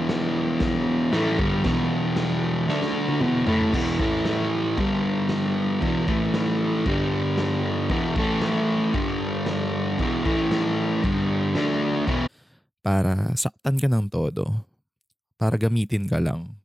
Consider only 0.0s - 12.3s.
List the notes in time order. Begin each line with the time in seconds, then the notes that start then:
Already playing: E2 B2 E3
0.09 snare, crash
0.60 kick, snare, crash
1.12 A2 E3 A3, snare, crash
1.39 G2 D3 G3, kick
1.64 E2 B2 E3, kick, snare, crash
2.16 snare, crash
2.68 D3 A3 D4, snare
2.82 snare
3.08 high tom
3.20 E2 B2 E3, mid tom
3.46 A2 E3 A3, floor tom
3.61 floor tom
3.73 E2 B2 E3, kick, crash
3.99 A2 E3 A3, kick
4.25 snare, crash
4.78 G2 D3 G3, kick, crash
5.29 snare, crash
5.81 E2 B2 E3, kick, crash
6.07 A2 E3 A3, kick
6.34 snare, crash
6.86 G2 D3 G3, kick, crash
7.38 snare, crash
7.90 E2 B2 E3, kick, crash
8.16 A2 E3 A3, kick
8.42 snare, crash
8.94 G2 D3 G3, kick, crash
9.46 snare, crash
9.99 E2 B2 E3, kick, crash
10.25 A2 E3 A3, kick
10.51 snare, crash
11.04 G2 D3 G3, kick, crash
11.55 D3 A3 D4, snare, crash
12.06 E2 B2 E3, kick, crash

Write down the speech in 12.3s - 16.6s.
para saktan ka ng todo. Para gamitin ka lang.